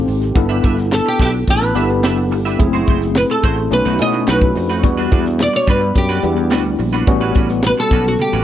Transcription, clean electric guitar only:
0.36 muted clean electric guitar stroke
0.49 D4 G4 B4 E5
0.63 D4 G4 B4 E5
0.77 muted clean electric guitar stroke
0.91 muted clean electric guitar stroke
1.06 muted clean electric guitar stroke
1.20 D4 G4 B4 E5
1.34 muted clean electric guitar stroke
1.62 muted clean electric guitar stroke
1.75 D4 G4 B4 E5
1.90 muted clean electric guitar stroke
2.03 D4 G4 B4 E5
2.18 muted clean electric guitar stroke
2.31 muted clean electric guitar stroke
2.45 D4 G4 B4 E5
2.59 muted clean electric guitar stroke
2.73 A3 E4 F#4 C5
2.88 A3 E4 F#4 C5
3.02 muted clean electric guitar stroke
3.16 muted clean electric guitar stroke
3.30 muted clean electric guitar stroke
3.43 A3 E4 F#4 C5
3.57 muted clean electric guitar stroke
3.72 muted clean electric guitar stroke
3.85 A3 D#4 F#4 B4
4.14 muted clean electric guitar stroke
4.28 A3 D#4 F#4 B4
4.42 muted clean electric guitar stroke
4.56 muted clean electric guitar stroke
4.70 A3 D#4 F#4 B4
4.84 muted clean electric guitar stroke
4.97 G3 D4 F#4 B4
5.11 G3 D4 F#4 B4
5.26 muted clean electric guitar stroke
5.40 muted clean electric guitar stroke
5.53 muted clean electric guitar stroke
5.67 G3 D4 F#4 B4
5.81 muted clean electric guitar stroke
5.95 muted clean electric guitar stroke
6.09 G3 D4 F#4 B4
6.23 muted clean electric guitar stroke
6.37 muted clean electric guitar stroke
6.50 G3 D4 F#4 B4
6.65 muted clean electric guitar stroke
6.79 muted clean electric guitar stroke
6.93 G3 D4 F#4 B4
7.07 muted clean electric guitar stroke
7.21 G3 C#4 F#4 B4
7.35 G3 C#4 F#4 B4
7.49 muted clean electric guitar stroke
7.63 muted clean electric guitar stroke
7.78 muted clean electric guitar stroke
7.91 G3 C#4 F#4 B4
8.05 muted clean electric guitar stroke
8.19 muted clean electric guitar stroke
8.33 G3 C#4 F#4 B4

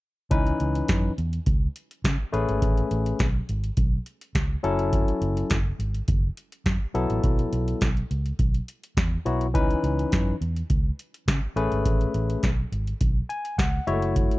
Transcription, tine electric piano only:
0.31 E3 C#4 D#4 B4
2.32 A3 C#4 G#4 B4
4.63 F#3 C#4 E4 A4
6.94 F#3 B3 E4 A4
9.25 F#3 B3 E4 F#4
9.54 E3 C#4 D#4 B4
11.56 A3 C#4 G#4 B4
13.29 G#5
13.58 F#5
13.87 G#3 E4 F#4 C#5 E5
13.93 A3

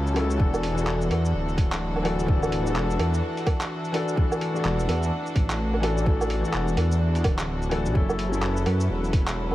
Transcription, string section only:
Already playing: F#3 C#4 E4 A4
0.40 E3 D4 F#4
7.95 F#3 C#4 E4 A4

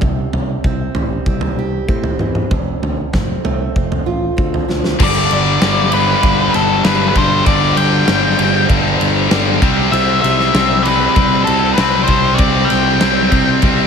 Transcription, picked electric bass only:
0.02 C2
0.34 C2
0.64 C2
0.95 A1
1.26 C2
1.56 C2
1.88 A2
2.19 E2
2.52 F1
2.82 D2
3.14 F1
3.45 C2
3.76 F1
4.07 A1
4.38 D2
4.70 D2
5.00 G1
5.31 G1
5.62 G1
6.23 G1
6.55 G1
6.86 G1
7.16 G1
7.46 G1
7.76 G1
8.08 G1
8.39 G1
8.70 G1
9.01 G1
9.31 G1
9.62 C2
9.92 C2
10.24 C2
10.54 C2
11.17 C2
11.48 C2
11.79 C2
12.08 C2
12.39 C2
12.72 C2
13.02 C2
13.32 C2
13.63 C2

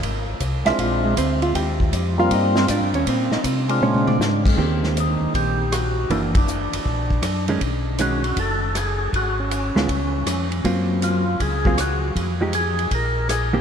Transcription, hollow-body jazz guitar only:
0.66 E4 E5
0.80 F4 F5
1.05 G#3 G#4
1.18 C4 C5
1.42 F4 F5
1.56 G4 G5
2.19 F4 F5
2.33 D#4 D#5
2.57 C4 C5
2.71 D4 D5
2.95 C#4 C#5
3.09 C4 C5
3.32 D#4 D#5
3.83 C#4 C#5
4.07 D4 D5
4.58 D#3 A#3 C4 G4
6.11 E3 A#3 D4
7.49 D#3 G#3 C#4
7.99 D#3 G#3 C#4
9.76 G#3 B3 F4
10.65 F#3 A#3 C4 F4
11.66 F#3 A#3 C4 F4
12.41 F3 G#3 D#4 G4
13.53 D#3 A#3 C4 G4

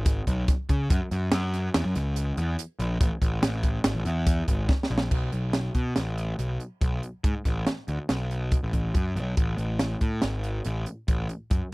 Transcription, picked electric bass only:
Already playing: G#1
0.27 B1
0.70 C#3
0.90 F#2
1.11 F#2
1.33 F#2
1.75 E2
1.85 F#2
1.96 C#2
2.38 E2
2.79 A#1
3.01 A1
3.22 A1
3.42 A1
3.84 G#1
3.95 A1
4.05 E2
4.48 G#1
4.90 A#1
5.11 B1
5.33 B1
5.75 B2
5.97 A1
6.39 B1
6.82 B1
7.24 G#2
7.45 A1
7.88 D2
8.09 B1
8.63 A1
8.73 A1
8.95 F#2
9.16 B1
9.38 A1
9.58 A1
10.01 A2
10.23 G#1
10.66 A1
11.08 A1
11.51 F#2

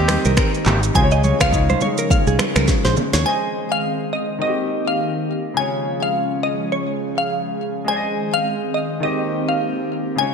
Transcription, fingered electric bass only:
Already playing: D#2
0.25 C2
0.66 G#1
0.95 C#2
1.41 C#2
2.27 C2
2.56 C#2
2.85 A#1
3.14 D#2

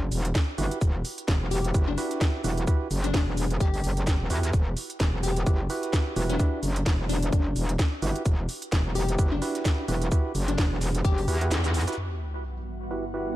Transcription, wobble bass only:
0.12 E1
0.58 G1
0.81 E1
1.28 E1
1.74 F#1
2.44 E1
2.91 F#1
3.14 E1
3.60 G1
3.84 F#1
4.20 E1
4.30 E2
4.53 E1
5.00 E1
5.46 F#1
6.16 E1
6.63 F#1
6.86 E1
7.33 F#1
7.56 E1
8.02 G1
8.26 E1
8.72 E1
9.19 F#1
9.88 E1
10.35 F#1
10.58 E1
11.05 F#1
11.28 E2
11.51 E2

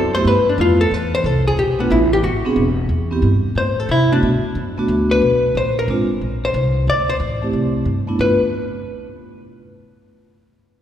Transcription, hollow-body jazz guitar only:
Already playing: A4
0.15 C5
0.27 B4
0.49 D4
0.61 F4
0.81 A4
0.94 B4
1.15 C5
1.26 A4
1.48 G#4
1.59 G4
1.80 B3
1.92 E4
2.13 G4
2.24 F#4
3.58 C5
3.80 A4
3.91 E4
4.12 D4
5.11 B4
5.57 C5
5.79 A#4
6.45 C5
6.90 D5
7.09 C5
8.21 B4

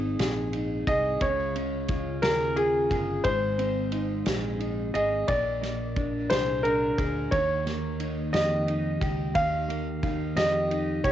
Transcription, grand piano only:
Already playing: G#4
0.87 D#5
1.22 C#5
2.22 A#4
2.56 G#4
3.24 C5
4.94 D#5
5.28 D5
6.30 C5
6.63 A#4
7.31 C#5
8.33 D#5
9.35 F5
10.37 D#5
11.04 C#5

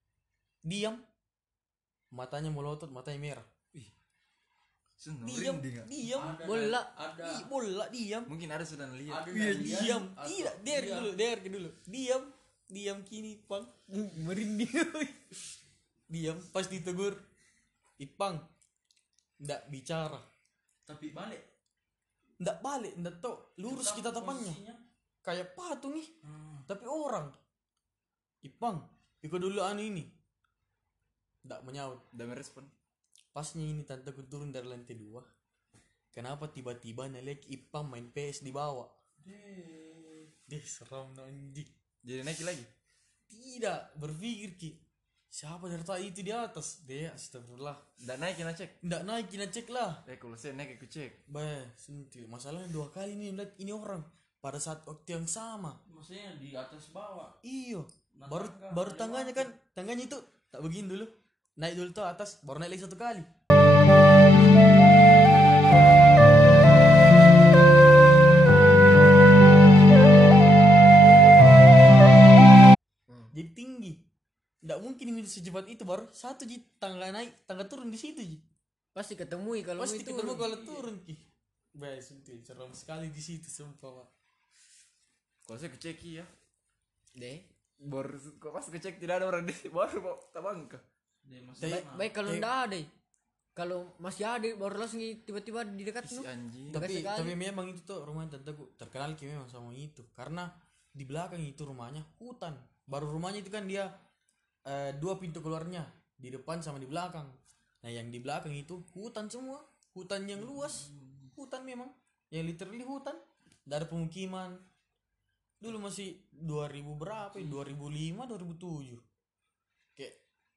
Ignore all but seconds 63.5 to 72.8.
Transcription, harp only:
Already playing: G2 D3 E4 G4
63.87 G3
64.34 A3
65.71 D2
66.19 A2
66.64 D3
67.10 F3
68.48 G2
68.94 D3
69.41 G3
69.88 B3
71.39 C3
71.88 G3
72.38 C4

